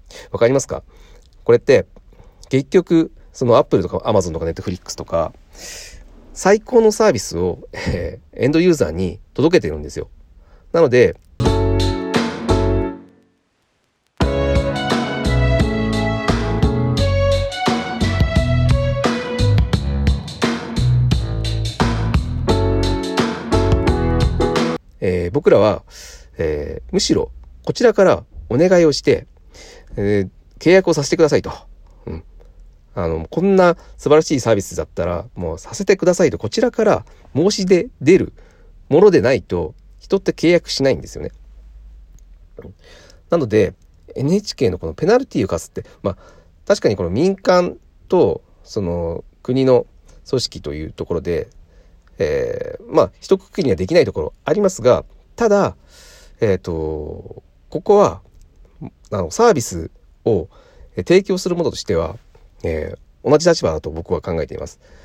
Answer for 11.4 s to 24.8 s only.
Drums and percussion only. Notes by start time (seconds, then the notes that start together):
11.45 closed hi-hat
11.80 closed hi-hat
12.14 snare, clap, closed hi-hat
12.49 snare, closed hi-hat
14.21 kick, closed hi-hat
14.55 kick, closed hi-hat
14.76 closed hi-hat
14.90 snare, clap, closed hi-hat
15.25 closed hi-hat
15.60 kick, closed hi-hat
15.93 closed hi-hat
16.28 snare, clap, closed hi-hat
16.63 kick, closed hi-hat
16.97 closed hi-hat
17.32 closed hi-hat
17.52 closed hi-hat
17.66 snare, clap, closed hi-hat
18.01 snare, closed hi-hat
18.20 kick
18.36 kick, closed hi-hat
18.69 kick, closed hi-hat
19.04 snare, clap, closed hi-hat
19.39 closed hi-hat
19.58 kick
19.73 kick, closed hi-hat
20.07 kick, closed hi-hat
20.28 closed hi-hat
20.42 snare, clap, closed hi-hat
20.76 closed hi-hat
21.11 kick, closed hi-hat
21.45 closed hi-hat
21.65 closed hi-hat
21.80 snare, clap, closed hi-hat
22.14 kick, closed hi-hat
22.49 closed hi-hat
22.83 closed hi-hat
23.03 closed hi-hat
23.17 snare, clap, closed hi-hat
23.52 snare, closed hi-hat
23.72 kick
23.87 kick, closed hi-hat
24.20 kick, closed hi-hat
24.41 closed hi-hat
24.56 snare, clap, closed hi-hat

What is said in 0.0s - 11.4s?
わかりますか？これって、結局、その Apple とか Amazon とか Netflix とか、最高のサービスを、えー、エンドユーザーに届けてるんですよ。なので、